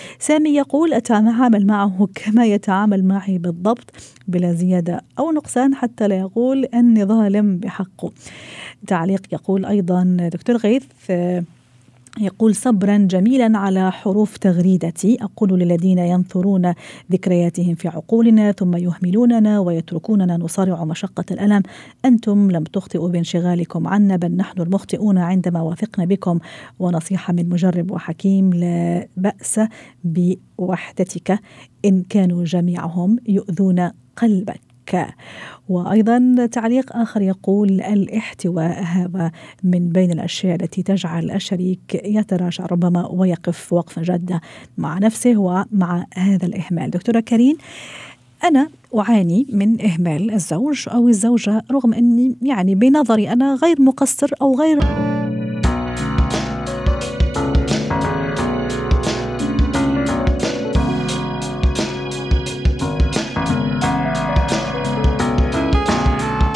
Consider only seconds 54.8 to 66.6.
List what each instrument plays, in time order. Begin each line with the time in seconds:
Already playing: grand piano G#1, tine electric piano A2 E3 G#3 A3 B3 E4, tonewheel organ C#3 C#4 G#4
54.82 tenor saxophone D4, kick
54.96 tonewheel organ A2 D3 B3, tine electric piano B2 F#3 A3 D4 C#5
55.63 grand piano B1, tonewheel organ B2 B3 F#4, kick, closed hi-hat
55.97 tine electric piano D3 A3 C#4, closed hi-hat
56.18 kick
56.30 snare, closed hi-hat
56.66 tine electric piano C#5, closed hi-hat
56.83 tine electric piano C#5, kick
56.87 tine electric piano D5
57.01 tine electric piano B4, closed hi-hat
57.20 kick
57.34 grand piano C#2, tine electric piano A4, closed hi-hat
57.55 kick
57.68 tine electric piano D3 A3 C#4, snare, closed hi-hat
57.90 grand piano A1
58.01 grand piano A1, tine electric piano G#4, closed hi-hat
58.36 grand piano B1, tine electric piano F#4, closed hi-hat
58.70 closed hi-hat
58.91 kick
59.03 snare, closed hi-hat
59.39 tine electric piano A3 C#4 D4, closed hi-hat
59.59 kick
59.73 grand piano C#2, tine electric piano C#5, closed hi-hat
59.97 tine electric piano D5
60.06 grand piano B1, closed hi-hat
60.20 tine electric piano C#5
60.27 kick
60.39 tine electric piano B4, snare, closed hi-hat
60.65 tine electric piano A4
60.73 grand piano A1, tine electric piano C#3 G#3 B3, tonewheel organ C#3 G#5, kick, open hi-hat
60.88 tine electric piano F#4
61.08 closed hi-hat
61.42 closed hi-hat
61.63 kick
61.75 snare, closed hi-hat
62.11 closed hi-hat
62.31 kick
62.46 closed hi-hat
62.65 kick
62.79 grand piano G#1, closed hi-hat
63.00 kick
63.13 snare, closed hi-hat
63.36 grand piano A1
63.46 grand piano G#1, tine electric piano C#3 G#3 B3, closed hi-hat
63.81 grand piano A1, tine electric piano F#5, closed hi-hat
64.05 tine electric piano E5
64.15 closed hi-hat
64.29 tine electric piano D5
64.36 kick
64.48 tine electric piano C#5, snare, closed hi-hat
64.74 tine electric piano B4
64.84 tine electric piano C#3 G#3 B3, closed hi-hat
64.97 tine electric piano A4
65.04 kick
65.19 grand piano B1, closed hi-hat
65.38 kick
65.52 grand piano C#2, tenor saxophone E4, closed hi-hat
65.73 tenor saxophone G#4, kick
65.85 grand piano B1, tonewheel organ D3 A3 B3, tine electric piano D3 A3 C#4, closed hi-hat
65.89 snare
66.06 kick
66.19 tenor saxophone A4, closed hi-hat
66.41 kick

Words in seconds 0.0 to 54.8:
سامي يقول أتعامل معه كما يتعامل معي بالضبط بلا زيادة أو نقصان حتى لا يقول أني ظالم بحقه. تعليق يقول أيضا دكتور غيث يقول صبرا جميلا على حروف تغريدتي. أقول للذين ينثرون ذكرياتهم في عقولنا ثم يهملوننا ويتركوننا نصارع مشقة الألم. أنتم لم تخطئوا بانشغالكم عنا بل نحن المخطئون عندما وثقنا بكم. ونصيحة من مجرب وحكيم لا بأس بوحدتك إن كانوا جميعهم يؤذون قلبك. وأيضا تعليق آخر يقول الاحتواء هذا من بين الأشياء التي تجعل الشريك يتراجع ربما ويقف وقفه جاده مع نفسه ومع هذا الإهمال. دكتورة كريم أنا أعاني من إهمال الزوج أو الزوجة رغم أني يعني بنظري أنا غير مقصر أو غير